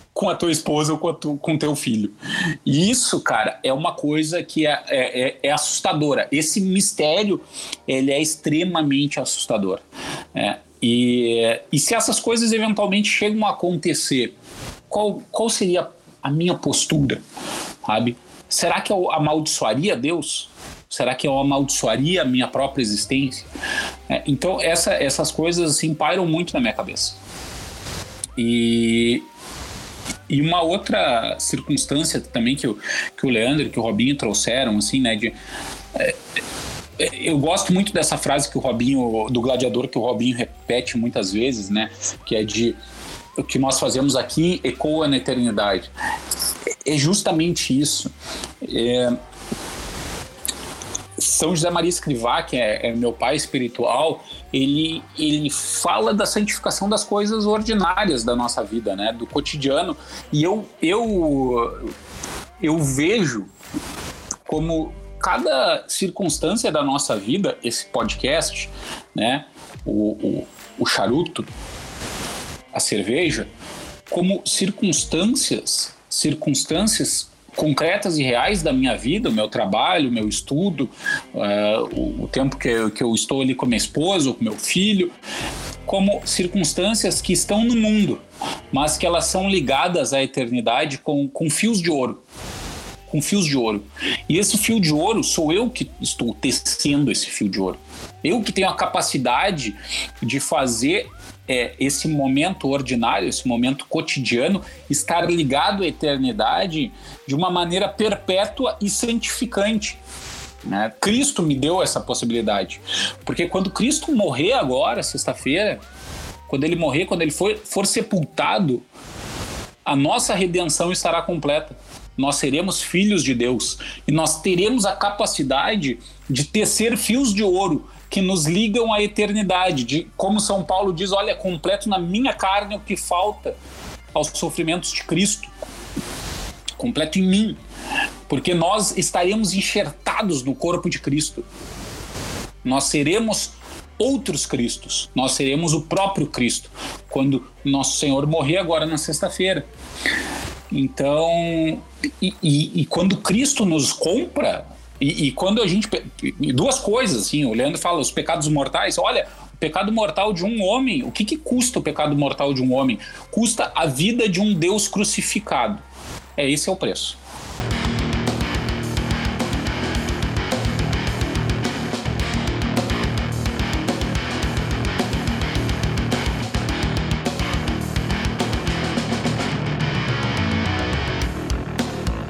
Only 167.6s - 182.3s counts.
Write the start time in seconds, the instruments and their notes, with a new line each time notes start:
Already playing: distorted electric guitar D#2
167.60 distorted electric guitar A#2
167.71 picked electric bass D#1, distorted electric guitar D#2 A#2, kick, crash
167.84 picked electric bass D#1, distorted electric guitar D#2 A#2, kick
167.99 picked electric bass D#1, distorted electric guitar D#2 A#2, kick
168.13 picked electric bass D#1, distorted electric guitar D#2 A#2, kick
168.27 snare, open hi-hat
168.41 picked electric bass A#1, distorted electric guitar A#2 F3, kick
168.55 picked electric bass D#1, distorted electric guitar D#2 A#2, kick
168.69 picked electric bass D#1, distorted electric guitar D#2 A#2, kick
168.83 open hi-hat
168.97 picked electric bass D#1, distorted electric guitar D#2 A#2, kick
169.10 picked electric bass D#1, distorted electric guitar D#2 A#2, kick
169.25 picked electric bass D#1, distorted electric guitar D#2 A#2, kick
169.39 picked electric bass D#1, distorted electric guitar D#2 A#2, snare, open hi-hat
169.53 picked electric bass D#1, distorted electric guitar D#2 A#2, kick
169.65 picked electric bass E1, distorted electric guitar E2 B2 E3, kick
169.83 snare
169.95 picked electric bass D#1, distorted electric guitar D#2 A#2, kick, open hi-hat
170.08 picked electric bass D#1, distorted electric guitar D#2 A#2, kick
170.22 picked electric bass D#1, distorted electric guitar D#2 A#2, kick
170.36 picked electric bass F#1, distorted electric guitar F#2 C#3, kick
170.51 picked electric bass D#1, distorted electric guitar D#2 A#2, snare, open hi-hat
170.65 picked electric bass D#1, distorted electric guitar D#2 A#2, kick
170.79 picked electric bass D#1, distorted electric guitar D#2 A#2, kick
170.92 picked electric bass D#1, distorted electric guitar D#2 A#2, kick
171.07 picked electric bass D#1, distorted electric guitar D#2 A#2, kick, open hi-hat
171.21 picked electric bass D#1, distorted electric guitar D#2 A#2, kick
171.35 picked electric bass D#1, distorted electric guitar D#2 A#2, kick
171.49 picked electric bass D#1, distorted electric guitar D#2 A#2, kick
171.63 picked electric bass F#1, distorted electric guitar F#2 C#3, snare, open hi-hat
171.77 picked electric bass D#1, distorted electric guitar D#2 A#2
171.91 muted distorted electric guitar stroke, muted picked electric bass stroke, snare
172.05 picked electric bass D#1, distorted electric guitar D#2 A#2, floor tom
172.19 picked electric bass D#1, distorted electric guitar D#2 A#2, kick, crash
172.33 picked electric bass D#1, distorted electric guitar D#2 A#2, kick
172.47 picked electric bass D#1, distorted electric guitar D#2 A#2, kick
172.62 picked electric bass D#1, distorted electric guitar D#2 A#2, kick
172.76 snare, open hi-hat
172.90 picked electric bass A#1, distorted electric guitar A#2 F3, kick
173.03 picked electric bass D#1, distorted electric guitar D#2 A#2, kick
173.18 picked electric bass D#1, distorted electric guitar D#2 A#2, kick
173.32 open hi-hat
173.46 picked electric bass D#1, distorted electric guitar D#2 A#2, kick
173.59 picked electric bass D#1, distorted electric guitar D#2 A#2, kick
173.73 picked electric bass D#1, distorted electric guitar D#2 A#2, kick
173.87 picked electric bass D#1, distorted electric guitar D#2 A#2, snare, open hi-hat
174.01 picked electric bass D#1, distorted electric guitar D#2 A#2, kick
174.15 picked electric bass E1, distorted electric guitar E2 B2 E3, kick
174.30 snare
174.42 picked electric bass D#1, distorted electric guitar D#2 A#2, kick, open hi-hat
174.56 picked electric bass D#1, distorted electric guitar D#2 A#2, kick
174.71 picked electric bass D#1, distorted electric guitar D#2 A#2, kick
174.85 picked electric bass F#1, distorted electric guitar F#2 C#3, kick
174.99 picked electric bass D#1, distorted electric guitar D#2 A#2, snare, open hi-hat
175.13 picked electric bass D#1, distorted electric guitar D#2 A#2, kick
175.27 picked electric bass D#1, distorted electric guitar D#2 A#2, kick
175.41 picked electric bass D#1, distorted electric guitar D#2 A#2, kick
175.55 picked electric bass D#1, distorted electric guitar D#2 A#2, kick, open hi-hat
175.68 picked electric bass D#1, distorted electric guitar D#2 A#2, kick
175.83 picked electric bass D#1, distorted electric guitar D#2 A#2, kick
175.97 picked electric bass D#1, distorted electric guitar D#2 A#2, kick
176.11 picked electric bass F#1, distorted electric guitar F#2 C#3, snare, open hi-hat
176.26 picked electric bass D#1, distorted electric guitar D#2 A#2, kick
176.39 muted distorted electric guitar stroke, muted picked electric bass stroke, snare
176.54 picked electric bass D#1, distorted electric guitar D#2 A#2, kick, snare
176.69 picked electric bass D#1, distorted electric guitar D#2 A#2, kick, crash
176.83 picked electric bass D#1, distorted electric guitar D#2 A#2, kick
176.97 picked electric bass D#1, distorted electric guitar D#2 A#2, kick
177.11 picked electric bass D#1, distorted electric guitar D#2 A#2, kick
177.25 snare, open hi-hat
177.39 picked electric bass A#1, distorted electric guitar A#2 F3, kick
177.53 picked electric bass D#1, distorted electric guitar D#2 A#2, kick
177.67 picked electric bass D#1, distorted electric guitar D#2 A#2, kick
177.81 open hi-hat
177.96 picked electric bass D#1, distorted electric guitar D#2 A#2, kick
178.10 picked electric bass D#1, distorted electric guitar D#2 A#2, kick
178.25 picked electric bass D#1, distorted electric guitar D#2 A#2, kick
178.38 picked electric bass D#1, distorted electric guitar D#2 A#2, snare, open hi-hat
178.52 picked electric bass D#1, distorted electric guitar D#2 A#2, kick
178.66 picked electric bass E1, distorted electric guitar E2 B2 E3, kick, snare
178.83 snare
178.95 picked electric bass D#1, distorted electric guitar D#2 A#2, snare
179.09 picked electric bass D#1, distorted electric guitar D#2 A#2, snare
179.23 picked electric bass D#1, distorted electric guitar D#2 A#2, snare
179.38 picked electric bass F#1, distorted electric guitar F#2 C#3, snare
179.51 picked electric bass D#1, distorted electric guitar D#2 A#2, high tom
179.66 picked electric bass D#1, distorted electric guitar D#2 A#2, high tom
179.80 picked electric bass E1, distorted electric guitar E2 B2, high tom
179.93 picked electric bass B1, distorted electric guitar B2 F#3, mid tom
180.08 picked electric bass C#2, distorted electric guitar C#3 G#3 C#4, mid tom
180.23 mid tom
180.35 picked electric bass A1, distorted electric guitar A2 E3 A3, mid tom
180.51 mid tom
180.64 picked electric bass B1, distorted electric guitar B2 F#3 B3, mid tom
180.79 floor tom
180.92 picked electric bass F#1, distorted electric guitar F#2 C#3 F#3, floor tom
181.08 floor tom
181.22 picked electric bass D#1, kick, open hi-hat
181.35 picked electric bass D#1
181.50 picked electric bass E1, kick
181.64 picked electric bass D#1
181.78 picked electric bass D#1, snare, open hi-hat
181.92 picked electric bass D#1
182.07 picked electric bass A1, kick
182.21 picked electric bass D#1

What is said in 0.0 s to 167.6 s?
com a tua esposa ou com, tu, com teu filho. E isso, cara, é uma coisa que é, é, é, é assustadora. Esse mistério, ele é extremamente assustador. É, e, e se essas coisas eventualmente chegam a acontecer, qual, qual seria a minha postura, sabe? Será que eu amaldiçoaria Deus? Será que eu amaldiçoaria a minha própria existência? É, então, essa, essas coisas assim pairam muito na minha cabeça. E, e uma outra circunstância também que o, que o Leandro e que o Robinho trouxeram, assim, né, de... É, eu gosto muito dessa frase que o Robinho, do gladiador, que o Robinho repete muitas vezes, né? Que é de o que nós fazemos aqui ecoa na eternidade. É justamente isso. É, São José Maria Escrivá, que é, é, meu pai espiritual, ele, ele fala da santificação das coisas ordinárias da nossa vida, né? Do cotidiano. E eu, eu, eu vejo como cada circunstância da nossa vida, esse podcast, né, o, o, o charuto, a cerveja, como circunstâncias, circunstâncias concretas e reais da minha vida, o meu trabalho, o meu estudo, uh, o, o, tempo que eu, que eu estou ali com minha esposa com meu filho, como circunstâncias que estão no mundo, mas que elas são ligadas à eternidade com, com fios de ouro com fios de ouro. E esse fio de ouro sou eu que estou tecendo esse fio de ouro. Eu que tenho a capacidade de fazer é, esse momento ordinário, esse momento cotidiano, estar ligado à eternidade de uma maneira perpétua e santificante. Né? Cristo me deu essa possibilidade. Porque quando Cristo morrer agora, sexta-feira, quando ele morrer, quando ele for, for sepultado, a nossa redenção estará completa nós seremos filhos de Deus e nós teremos a capacidade de tecer fios de ouro que nos ligam à eternidade, de como São Paulo diz, olha, completo na minha carne o que falta aos sofrimentos de Cristo. Completo em mim, porque nós estaremos enxertados no corpo de Cristo. Nós seremos outros Cristos. Nós seremos o próprio Cristo quando nosso Senhor morrer agora na sexta-feira. Então, e, e, e, quando Cristo nos compra, e, e, quando a gente. Duas coisas, assim, o Leandro fala, os pecados mortais, olha. O pecado mortal de um homem, o que, que custa o pecado mortal de um homem? Custa a vida de um Deus crucificado. É esse é o preço.